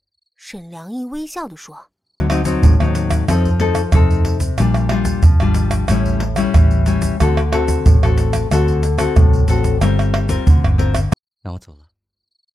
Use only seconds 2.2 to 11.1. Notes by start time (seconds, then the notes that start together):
Already playing: D2 D3
2.30 F#3 C4 D#4, pandeiro, tamborim
2.45 F#3 C4 D#4, pandeiro, shaker, surdo
2.62 A1 A2, pandeiro, shaker, surdo
2.80 D#2 F#3 C4 D#4, pandeiro, tamborim, shaker
2.95 pandeiro, shaker
3.10 pandeiro, tamborim, shaker, surdo
3.28 F2 F3 C4 D#4 A4, pandeiro, tamborim, shaker, surdo
3.45 pandeiro, shaker, surdo
3.60 C4 D#4 A4, pandeiro
3.75 pandeiro, tamborim, shaker
3.92 F2 C3 C4 D#4 A4, pandeiro, tamborim, shaker, surdo
4.11 pandeiro, shaker
4.25 pandeiro, surdo
4.40 pandeiro, shaker, surdo
4.58 A#1 A#2 G3 D4 F4, pandeiro, tamborim, shaker, surdo
4.74 pandeiro, tamborim, shaker
4.89 G3 D4 F4, pandeiro, tamborim
5.05 pandeiro, shaker, surdo
5.23 F2 F3, pandeiro, shaker, surdo
5.40 G#1 G3 D4 F4, pandeiro, tamborim, shaker
5.54 pandeiro, shaker
5.71 pandeiro, tamborim, shaker, surdo
5.88 A1 A2 G3 C#4 E4, pandeiro, tamborim, shaker, surdo
6.06 pandeiro, shaker, surdo
6.20 pandeiro
6.36 G3 C#4 E4, pandeiro, tamborim, shaker
6.54 A1 E3, pandeiro, tamborim, shaker, surdo
6.71 pandeiro, shaker
6.86 G3 C#4 E4, pandeiro, shaker
7.02 pandeiro, shaker, surdo
7.20 D2 D3 C4 F#4 A4, pandeiro, tamborim, shaker, surdo
7.37 pandeiro, tamborim, shaker
7.52 C4 F#4 A4, pandeiro, tamborim
7.68 pandeiro, shaker, surdo
7.86 A1 A2, pandeiro, shaker, surdo
8.03 A1 C4 F#4 A4, pandeiro, tamborim, shaker
8.18 pandeiro, shaker
8.33 pandeiro, tamborim, shaker, surdo
8.51 D2 D3 C4 F#4 A4, pandeiro, tamborim, shaker, surdo
8.68 pandeiro, shaker, surdo
8.83 pandeiro, shaker
8.98 C4 F#4 A4, pandeiro, tamborim, shaker
9.16 C2 A2, pandeiro, tamborim, shaker, surdo
9.33 pandeiro, shaker
9.48 A1 C4 F#4 A4, pandeiro, shaker
9.64 pandeiro, shaker, surdo
9.81 G1 G3 C4 F4 A#4, pandeiro, tamborim, shaker, surdo
9.99 pandeiro, tamborim, shaker
10.14 pandeiro, tamborim
10.29 C4 F4 A#4, pandeiro, shaker, surdo
10.47 D2 D3, pandeiro, shaker, surdo
10.64 G1, pandeiro, tamborim, shaker
10.78 C4 F4 A#4, pandeiro
10.95 pandeiro, tamborim, shaker, surdo